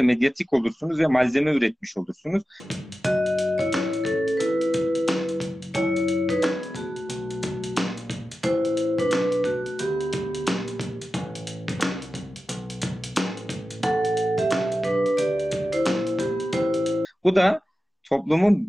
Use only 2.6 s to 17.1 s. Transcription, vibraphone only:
3.04 F#4 D#5
3.58 E4 C#5
4.04 C#4 A4
4.37 E4 B4
5.74 E4 C#5
6.30 D#4 B4
6.43 B3 G#4
6.76 A3 F#4
8.43 E4 C5
8.98 D4 B4
9.45 A3 F#4
9.79 B3 G4
13.83 A4 F#5
14.38 G4 E5
14.84 D4 B4
15.17 G4 D5
15.72 E4 C5
16.19 B3 G4
16.53 E4 C5

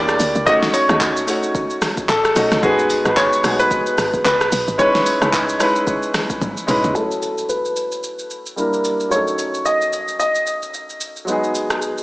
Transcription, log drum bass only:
Already playing: E2
0.20 D2
0.36 C#2
0.90 D#2
2.09 A1
2.36 B1
2.52 C#2
2.63 G#1
3.06 G#1
3.44 B1
3.98 G#1
4.25 C#2
4.52 B1
4.68 G#1
5.22 C#2
6.42 G#1
6.68 B1
6.84 C#2

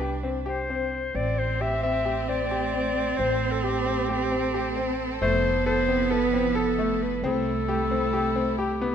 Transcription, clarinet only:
Already playing: B4
0.47 C5
1.15 D5
1.39 C5
1.61 E5
1.83 E5
2.28 D5
3.17 C5
3.52 A4
3.63 G4
5.22 C5
5.67 C5
6.11 B4
6.56 A4
7.03 B4
7.26 A4
8.58 G4

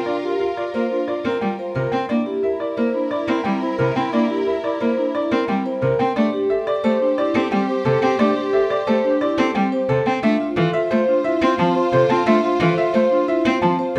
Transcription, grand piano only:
Already playing: G5
0.06 D5
0.40 F5
0.57 D5
0.74 A#4
1.08 D5
1.25 A#4
1.41 G5
1.75 A#4
1.92 G5
2.09 D5
2.43 E5
2.60 D5
2.77 A#4
3.11 D5
3.27 A#4
3.44 G5
3.78 A#4
3.96 G5
4.13 D5
4.47 E5
4.64 D5
4.81 A#4
5.15 D5
5.31 A#4
5.49 G5
5.82 A#4
5.99 G5
6.16 D5
6.50 E5
6.67 D5
6.84 A4
7.18 D5
7.35 A4
7.52 G5
7.85 A4
8.03 G5
8.19 D5
8.53 E5
8.70 D5
8.87 A4
9.21 D5
9.38 A4
9.55 G5
9.89 A4
10.07 G5
10.23 E5
10.57 F5
10.73 E5
10.91 C5
11.24 E5
11.42 C5
11.59 A5
11.93 C5
12.10 A5
12.26 E5
12.60 F5
12.78 E5
12.95 C5
13.28 E5
13.45 C5
13.62 A5

